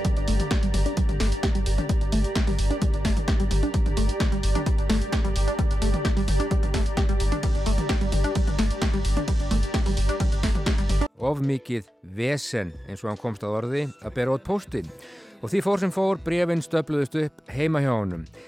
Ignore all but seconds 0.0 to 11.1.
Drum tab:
RD |----------------|----------------|----------------|----------------|
HH |xxoxxxoxxxoxxxox|xxoxxooxxxoxxxox|xxoxxxoxxxoxxxox|xxoxxooxxxoxxxox|
SD |----o-----o-o---|----o-----o-o---|----o-----o-o---|----o-----o-o---|
T2 |o--o--o--o--o--o|--o--o--o--o--o-|-o--o--o--o--o--|o--o--o--o--o--o|
BD |o---o---o---o---|o---o---o-o-o---|o---o---o---o---|o---o---o-o-o---|

RD |x---x---x---x---|x---x---x---x---|
HH |xxoxxxoxxxoxxxox|xxoxxooxxxoxxxox|
SD |----o-----o-o---|----o-----o-o---|
T2 |o--o--o--o--o--o|--o--o--o--o--o-|
BD |o---o---o---o---|o---o---o-o-o---|